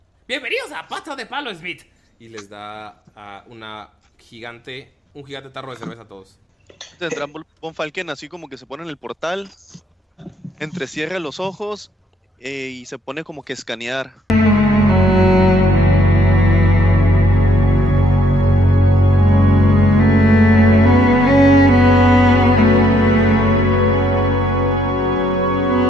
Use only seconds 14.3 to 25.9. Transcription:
Already playing: double bass section F#1, ambient pad F#3 C#4 E4 G#4 C#5, harmonium F#3 C#5, cello A3
14.45 cello G#3
14.89 cello F#3
15.72 cello E3
18.23 ambient pad B4
19.16 cello G#3
20.00 cello A3
20.85 cello B3
21.27 cello C#4
21.69 cello B3
22.58 cello A3
25.24 double bass section F#1, ambient pad B3
25.61 ambient pad F#4
25.69 cello B3

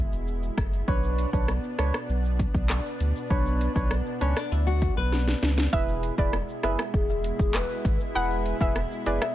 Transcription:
Already playing: analog synth pad B2 G#3 E4
0.12 sub bass E1, shaker
0.28 shaker
0.43 shaker
0.57 sub bass F#1, kick, cross-stick, closed hi-hat, shaker
0.73 shaker
0.88 sub bass B1, analog synth pad B2 B3 D4, synth stab D4 B4 C#5, kick, shaker
1.03 shaker
1.18 closed hi-hat, shaker
1.33 sub bass B1, synth stab D4 B4 C#5, kick, shaker
1.48 cross-stick, shaker
1.64 shaker
1.79 sub bass C#2, synth stab D4 B4 C#5, cross-stick, closed hi-hat, shaker
1.94 cross-stick, shaker
2.09 sub bass B1, shaker
2.24 shaker
2.39 kick, closed hi-hat, shaker
2.54 sub bass B1, kick, shaker
2.70 cross-stick, clap, shaker
2.85 shaker
3.00 sub bass D2, closed hi-hat, shaker
3.16 shaker
3.30 sub bass B1, synth stab D4 B4 C#5, kick, shaker
3.46 shaker
3.61 closed hi-hat, shaker
3.75 sub bass B1, synth stab D4 B4 C#5, kick, shaker
3.91 cross-stick, shaker
4.06 shaker
4.21 sub bass C#2, nylon-string guitar C#4, synth stab D4 B4 C#5, closed hi-hat, shaker
4.37 nylon-string guitar D4, cross-stick, shaker
4.51 sub bass D2, nylon-string guitar E4, shaker
4.67 nylon-string guitar F#4, shaker
4.82 kick, closed hi-hat, shaker
4.97 sub bass B1, nylon-string guitar B4, shaker
5.12 snare, shaker
5.28 snare, shaker
5.42 sub bass C#2, snare, closed hi-hat, shaker
5.58 snare, shaker
5.73 sub bass E1, analog synth pad B2 G#3 E4, synth stab E4 G#4 B4, synth pluck E5, kick, shaker
5.88 shaker
6.03 closed hi-hat, shaker
6.18 sub bass E1, synth stab E4 G#4 B4, synth pluck D5, kick, shaker
6.33 cross-stick, shaker
6.49 shaker
6.63 sub bass F#1, synth stab E4 G#4 B4, synth pluck E5, cross-stick, closed hi-hat, shaker
6.79 cross-stick, shaker
6.94 sub bass E1, soft synth lead G#4, kick, shaker
7.09 shaker
7.24 closed hi-hat, shaker
7.39 sub bass E1, kick, shaker
7.54 soft synth lead B4, cross-stick, clap, shaker
7.70 shaker
7.85 sub bass G#1, kick, closed hi-hat, shaker
8.00 shaker
8.15 sub bass E1, synth stab E4 G#4 B4, synth pluck F#5, shaker
8.30 shaker
8.46 closed hi-hat, shaker
8.60 sub bass E1, synth stab E4 G#4 B4, synth pluck E5, kick, shaker
8.76 cross-stick, shaker
8.91 shaker
9.06 sub bass F#1, synth stab E4 G#4 B4, synth pluck D5, closed hi-hat, shaker
9.22 synth pluck E5, cross-stick, shaker

